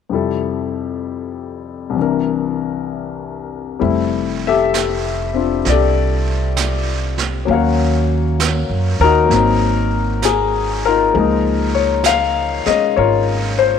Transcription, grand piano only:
0.09 F2 C3 G3 E4
0.14 A4
1.90 C2
1.94 C3 E3
1.99 D4 A#4
3.79 G3 A3 C4 E4
4.47 G4 A4 E5
5.34 C4 D4 F4
5.69 G4 A4 D5
7.45 F#3 A#3 C#4
7.51 F#4 A#4 C#5 F5
9.01 D#4 F#4 A#4
9.25 F#3 A#3
9.32 C4 D#4
10.25 G#4
10.85 D#4 F4 A#4
11.13 F3 G#3 A#3
11.19 D#4
11.75 C#5
12.06 F5
12.66 G#3 C#4 D#5
12.96 F4 A#4 C#5
13.59 C5

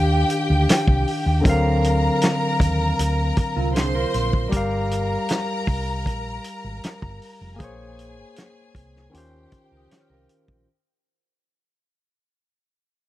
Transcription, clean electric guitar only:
3.56 C4 F4
3.75 D4 G#4
3.95 F4 A#4
9.72 F4 A#4
9.91 G4 C#5
10.10 F4 A#4

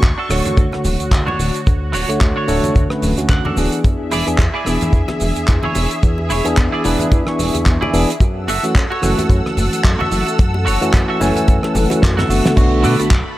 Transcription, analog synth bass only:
0.03 D2
0.30 D1
0.57 D2
0.85 D1
1.00 D2
1.11 D2
1.39 D1
1.67 D2
1.93 D1
2.09 D2
2.21 D2
2.49 D1
2.76 D2
3.03 D1
3.18 D2
3.29 D2
3.57 D1
3.84 E2
4.12 E1
4.28 E2
4.39 E2
4.67 E1
4.93 E2
5.21 E1
5.37 E2
5.49 E2
5.76 E1
6.03 E2
6.30 E1
6.46 E2
6.58 E2
6.85 E1
7.12 E2
7.39 E1
7.55 E2
7.66 E2
7.94 E1
8.20 F#2
8.47 F#1
8.63 F#2
8.75 F#2
9.03 F#1
9.29 F#2
9.57 F#1
9.73 F#2
9.84 F#2
10.12 F#1
10.39 F#2
10.67 F#1
10.82 F#2
10.94 F#2
11.21 F#1
11.48 F#2
11.75 F#1
11.91 F#2
12.03 F#2
12.29 F#1
12.57 B1
12.85 B2
13.00 B1
13.11 B1

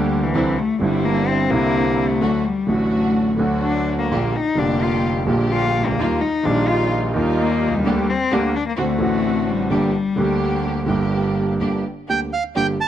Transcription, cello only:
Already playing: G3
0.24 E3
0.58 A3
0.82 G3
1.05 A#3
1.28 C4
1.51 A#3
2.09 A3
2.45 G3
2.69 A3
3.63 D4
3.99 A#3
4.36 D#4
4.58 D4
4.83 F4
5.53 F4
5.87 A#3
6.21 D#4
6.46 D4
6.68 F4
7.39 A#3
7.74 G3
8.10 C4
8.33 A#3
8.56 D4
8.68 A#3
8.79 A3
9.50 G3

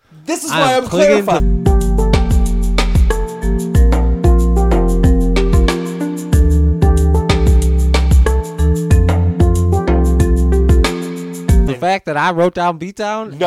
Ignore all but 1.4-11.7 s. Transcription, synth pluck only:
5.04 C4
5.36 G4
5.53 F4
5.68 F4
6.01 D4
10.20 F4
10.52 G4
10.69 F4

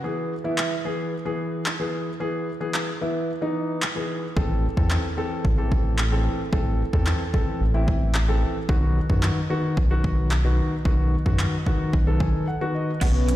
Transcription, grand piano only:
0.04 E3 B3 G#4
0.44 E3 B3 E4
0.85 E3 B3 G#4
1.25 E3 B3 G#4
1.80 E3 B3 G#4
2.20 E3 B3 G#4
2.60 E3 B3 G#4
3.01 E3 B3 E4
3.42 E3 B3 D#4
3.96 E3 B3 G#4
4.36 E3 C4 A4
4.77 E3 C4 A4
5.17 E3 C4 A4
5.58 E3 C4 A4
6.12 E3 C4 A4
6.52 E3 C4 A4
6.93 E3 C4 A4
7.34 E3 C4 A4
7.74 E3 C4 E4
8.28 E3 C4 A4
8.69 D#3 B3 F#4
9.09 D#3 B3 F#4
9.50 D#3 B3 F#4
9.90 D#3 B3 F#4
10.44 D#3 B3 F#4
10.85 D#3 B3 F#4
11.26 D#3 B3 F#4
11.66 D#3 B3 F#4
12.07 D#3 B3 A4
12.21 G#5
12.48 F#5
12.61 D#3 B3 F#4
12.75 D#5
13.01 C#3 B3 F#4

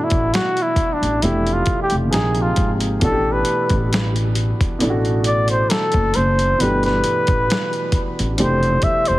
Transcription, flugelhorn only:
0.04 E4
0.34 F#4
0.63 E4
0.93 D4
1.23 E4
1.53 F4
1.82 G4
2.12 G#4
2.42 F4
3.02 A4
3.32 B4
5.27 D5
5.50 C5
5.70 A4
6.16 C5
6.61 B4
6.85 B4
8.40 C5
8.84 E5
9.08 C5

